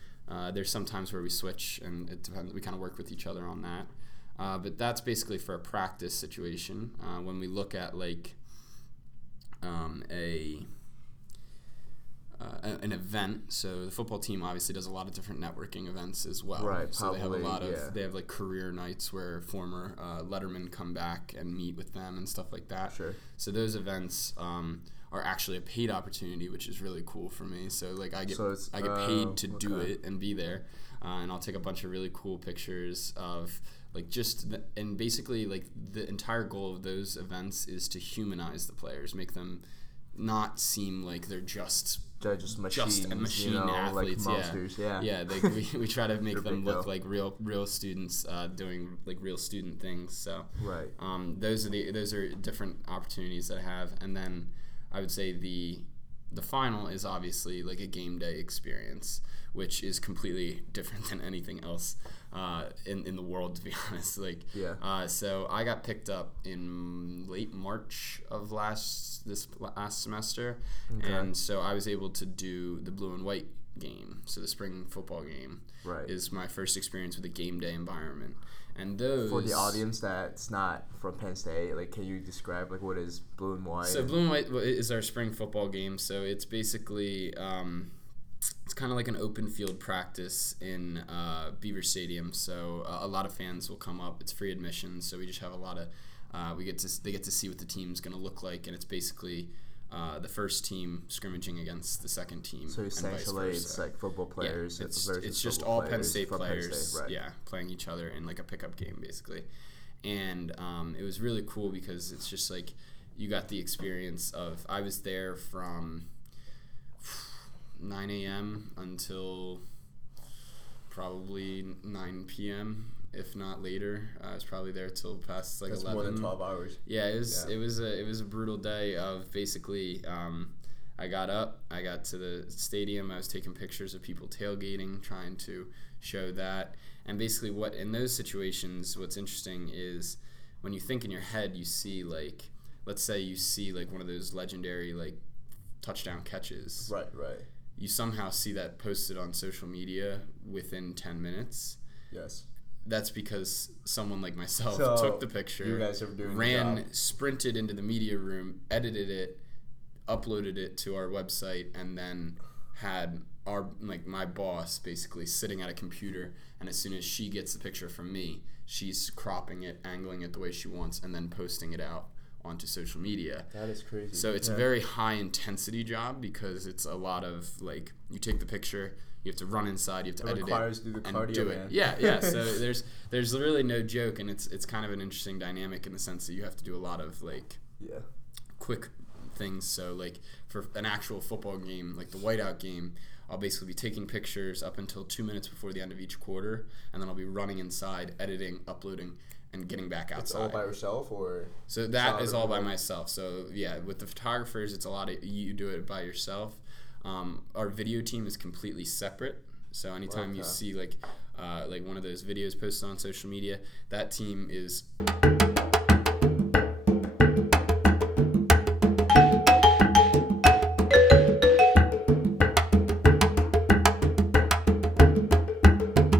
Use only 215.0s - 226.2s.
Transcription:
215.07 bombo rim, djembe slap, high conga
215.23 bombo rim, bombo low, cowbell, djembe tone, djembe bass, low conga
215.40 cowbell, djembe slap, high conga
215.56 bombo rim, djembe slap, djembe tone, high conga
215.73 cowbell, djembe slap
215.89 bombo rim, bombo low, djembe slap, high conga, djembe bass
216.06 cowbell, djembe slap
216.22 cowbell, djembe tone, low conga
216.39 high conga
216.54 bombo rim, bombo low, cowbell, djembe slap, high conga, djembe bass
216.87 cowbell, djembe tone, high conga
217.03 bombo rim, djembe slap, high conga
217.20 bombo rim, bombo low, cowbell, djembe slap, djembe bass, low conga
217.36 cowbell, high conga
217.53 djembe slap, djembe tone, high conga
217.68 cowbell, djembe slap, djembe tone, high conga
217.85 bombo rim, djembe tone, high conga, djembe bass
218.01 cowbell, djembe slap, djembe tone
218.17 bombo rim, cowbell, djembe tone, high conga, low conga
218.34 high conga
218.50 bombo rim, bombo low, cowbell, djembe slap, djembe bass
218.66 bombo rim, djembe tone, djembe bass
218.82 bombo rim, cowbell, djembe slap, djembe tone, high conga
218.98 djembe slap, djembe tone
219.10 balafon G#5
219.15 balafon F#5, bombo rim, bombo low, cowbell, djembe bass, low conga
219.31 bombo rim, cowbell, high conga
219.47 balafon F#5, djembe slap, djembe tone, high conga
219.63 balafon G#5, cowbell, djembe tone
219.80 bombo rim, bombo low, djembe tone, high conga, djembe bass
219.95 balafon G#5, cowbell, djembe slap, djembe tone
220.13 cowbell, djembe tone, low conga
220.30 high conga
220.44 balafon F#5, bombo rim, bombo low, cowbell, djembe slap, djembe bass
220.62 djembe tone
220.78 cowbell, djembe tone, high conga
220.91 balafon B4 C#5
220.95 bombo rim, djembe slap, high conga, djembe tone
221.10 balafon C#5, bombo rim, bombo low, cowbell, djembe bass, low conga
221.27 bombo rim, cowbell, high conga
221.42 balafon B4, bombo rim, djembe slap, djembe tone, high conga
221.59 balafon F#5, cowbell
221.75 bombo rim, bombo low, high conga, djembe bass
221.92 cowbell, djembe slap
222.08 cowbell, djembe tone, low conga
222.25 high conga
222.40 bombo rim, bombo low, cowbell, djembe slap, high conga, djembe bass
222.57 djembe slap
222.72 cowbell, djembe tone, high conga
222.88 bombo rim, djembe slap, djembe tone, high conga
223.04 bombo rim, bombo low, cowbell, djembe tone, djembe bass, low conga
223.21 cowbell, djembe slap, high conga
223.37 bombo rim, djembe slap, djembe tone, high conga
223.53 cowbell, djembe tone
223.69 bombo rim, bombo low, djembe tone, high conga, djembe bass
223.86 cowbell, djembe slap
224.02 cowbell, djembe tone, low conga
224.18 djembe tone, high conga
224.34 bombo rim, bombo low, cowbell, djembe slap, djembe tone, djembe bass
224.51 djembe slap
224.67 cowbell, djembe tone, high conga
224.83 bombo rim, djembe slap, djembe tone, high conga
224.99 bombo rim, bombo low, cowbell, djembe tone, high conga, djembe bass, low conga
225.15 cowbell, high conga
225.31 djembe slap, djembe tone, high conga
225.48 bombo rim, cowbell
225.63 bombo rim, bombo low, djembe tone, high conga, djembe bass
225.80 cowbell, djembe slap
225.96 bombo rim, cowbell, djembe slap, djembe tone, high conga, low conga
226.12 djembe slap, high conga, djembe tone

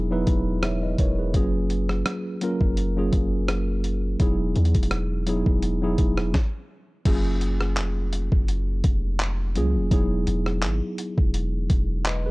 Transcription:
Already playing: 808-style bass E1, tine electric piano F#3 B3 D#4 E4 F#4 G#4 A#4
0.10 tine electric piano F#3 B3 D#4 E4 B4
0.27 808-style bass E1, kick, closed hi-hat
0.63 tine electric piano C#5 E5, cross-stick, closed hi-hat
0.83 tine electric piano B4 D#5
0.98 808-style bass E1, tine electric piano A#4 C#5, kick, closed hi-hat
1.19 tine electric piano G#4 B4
1.34 808-style bass F#1, tine electric piano F#3 A#3 C#4 F4 G#4, kick, closed hi-hat
1.70 closed hi-hat
1.89 cross-stick
2.06 cross-stick, closed hi-hat
2.41 tine electric piano F#3 A#3 C#4 F4 A#4, closed hi-hat
2.61 808-style bass F#1, kick
2.77 closed hi-hat
2.96 tine electric piano F#3 A#3 C#4 F4 G#4
3.13 808-style bass F#1, kick, closed hi-hat
3.48 cross-stick, closed hi-hat
3.84 closed hi-hat
4.20 808-style bass E1, tine electric piano F#3 B3 D#4 E4 G#4, kick, closed hi-hat
4.56 808-style bass E2, closed hi-hat
4.65 closed hi-hat
4.75 808-style bass E1, kick, closed hi-hat
4.83 closed hi-hat
4.91 cross-stick, closed hi-hat
5.27 tine electric piano F#3 B3 D#4 E4 G#4, closed hi-hat
5.46 808-style bass E1, kick
5.62 closed hi-hat
5.82 tine electric piano F#3 B3 D#4 E4 G#4
5.98 808-style bass E1, kick, closed hi-hat
6.17 cross-stick
6.34 kick, snare
7.05 808-style bass F#1, tine electric piano F#3 A#3 C#4 F4 G#4, kick, closed hi-hat, crash
7.41 closed hi-hat
7.61 cross-stick
7.77 808-style bass F1, clap, closed hi-hat
8.13 closed hi-hat
8.32 808-style bass F#1, kick
8.48 closed hi-hat
8.84 808-style bass F1, kick, closed hi-hat
9.20 clap, closed hi-hat
9.55 808-style bass C#2, tine electric piano F#3 A#3 C#4 F4 G#4, closed hi-hat
9.75 808-style bass F1
9.91 808-style bass E1, tine electric piano F#3 B3 D#4 E4 G#4, kick, closed hi-hat
10.27 808-style bass E1, closed hi-hat
10.46 cross-stick
10.63 808-style bass G#1, clap, closed hi-hat
10.98 closed hi-hat
11.18 808-style bass E1, kick
11.34 closed hi-hat
11.70 808-style bass E1, kick, closed hi-hat
12.05 tine electric piano B4 D#5, clap, closed hi-hat
12.26 tine electric piano G#4 B4

